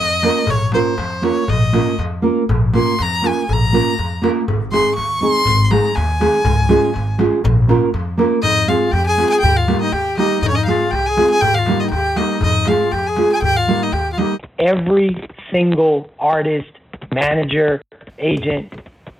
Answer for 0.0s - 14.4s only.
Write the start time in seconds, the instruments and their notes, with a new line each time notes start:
Already playing: upright bass F2, violin D#5
0.23 nylon-string guitar A#3 C#4 F4 A#4, darbuka tek
0.47 upright bass A#1, violin C#5, darbuka dum
0.72 nylon-string guitar A#3 C#4 F4 A#4, violin C5, darbuka tek
0.98 upright bass F2, darbuka tek
1.22 nylon-string guitar A#3 C#4 F4 A#4, violin C#5, darbuka tek
1.48 upright bass A#1, violin D#5, darbuka dum
1.73 nylon-string guitar A#3 C#4 F4 A#4, darbuka tek
1.99 upright bass F2, darbuka tek
2.22 nylon-string guitar A#3 C#4 F4 A#4
2.49 upright bass A#1, darbuka dum
2.73 nylon-string guitar A#3 C#4 F4 A#4, violin C6, darbuka tek
2.99 upright bass F2, violin A#5, darbuka tek
3.22 nylon-string guitar A#3 C#4 F4 A#4, darbuka tek
3.27 violin G#5
3.49 upright bass A#1, violin A#5, darbuka dum
3.63 darbuka tek
3.72 nylon-string guitar A#3 C#4 F4 A#4, darbuka tek
3.99 upright bass F2, darbuka tek
4.22 nylon-string guitar A#3 C#4 F4 A#4, darbuka tek
4.48 upright bass G#1, darbuka dum
4.72 nylon-string guitar G#3 C4 D#4 G#4, violin C6, darbuka tek
4.95 upright bass D#2, violin C#6, darbuka tek
5.20 nylon-string guitar G#3 C4 D#4 G#4, violin C6
5.45 upright bass G#1, darbuka dum
5.64 violin C6
5.71 nylon-string guitar G#3 C4 D#4 G#4, violin A#5, darbuka tek
5.95 upright bass D#2, violin G#5, darbuka tek
6.20 nylon-string guitar G#3 C4 D#4 G#4, darbuka tek
6.45 upright bass C#2, darbuka dum
6.69 nylon-string guitar G#3 C#4 F4 G#4, darbuka tek
6.94 upright bass G#1, darbuka tek
7.18 nylon-string guitar G#3 C#4 F4 G#4, darbuka tek
7.44 upright bass A#1, darbuka dum
7.68 nylon-string guitar A#3 C#4 F4 A#4, darbuka tek
7.94 upright bass F2, darbuka tek
8.18 nylon-string guitar A#3 C#4 F4 A#4, darbuka tek
8.42 upright bass F2, clarinet D#4, violin D#5, darbuka dum
8.58 darbuka tek
8.68 nylon-string guitar G#3 C4 F4 G#4, clarinet F4, violin F5, darbuka tek
8.82 darbuka tek
8.92 upright bass F2, clarinet G4, violin G5, darbuka tek
9.07 clarinet G#4, violin G#5
9.17 nylon-string guitar G#3 C4 F4 G#4, darbuka tek
9.30 violin G#5
9.34 clarinet G#4
9.40 upright bass D#2, violin G5, darbuka dum
9.45 clarinet G4
9.56 clarinet F4, violin F5, darbuka tek
9.67 nylon-string guitar G3 A#3 D#4 G4, darbuka tek
9.81 clarinet D#4, violin D#5, darbuka tek
9.92 upright bass D#2, clarinet G4, violin G5, darbuka tek
10.17 nylon-string guitar G3 A#3 D#4 G4, clarinet D#4, violin D#5, darbuka tek
10.42 upright bass F2, clarinet D#4, violin D#5, darbuka dum
10.48 violin C#5
10.52 clarinet C#4, violin D#5
10.58 clarinet D#4
10.65 nylon-string guitar G#3 C4 F4 G#4, violin F5, darbuka tek
10.71 clarinet F4
10.82 darbuka tek
10.91 upright bass C2, violin G5, darbuka tek
10.95 clarinet G4
11.06 clarinet G#4, violin G#5
11.17 nylon-string guitar G#3 C4 F4 G#4, darbuka tek
11.30 clarinet G#4, violin G#5
11.41 upright bass D#2, clarinet G4, violin G5, darbuka dum
11.55 violin F5
11.59 clarinet F4
11.66 nylon-string guitar G3 A#3 D#4 G4, darbuka tek
11.80 violin D#5, darbuka tek
11.85 clarinet D#4
11.90 upright bass D#2, violin G5, darbuka tek
11.97 clarinet G4
12.05 darbuka tek
12.16 nylon-string guitar G3 A#3 D#4 G4, violin D#5, darbuka tek
12.21 clarinet D#4
12.30 darbuka tek
12.41 upright bass F2, violin D#5, darbuka dum
12.45 clarinet D#4
12.55 darbuka tek
12.65 nylon-string guitar G#3 C4 F4 G#4, violin F5, darbuka tek
12.71 clarinet F4
12.80 darbuka tek
12.91 upright bass F2, clarinet G4, violin G5, darbuka tek
13.07 clarinet G#4, violin G#5
13.16 nylon-string guitar G#3 C4 F4 G#4, darbuka tek
13.32 clarinet G#4, violin G#5
13.42 upright bass D#2, clarinet G4, violin G5, darbuka dum
13.56 clarinet F4, violin F5, darbuka tek
13.68 nylon-string guitar G3 A#3 D#4 G4, darbuka tek
13.83 clarinet D#4, violin D#5, darbuka tek
13.93 upright bass D#2, clarinet G4, violin G5, darbuka tek
14.12 clarinet F4, violin F5
14.17 nylon-string guitar G3 A#3 D#4 G4, clarinet D#4, violin D#5, darbuka tek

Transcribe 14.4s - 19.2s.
every single artist, manager, agent,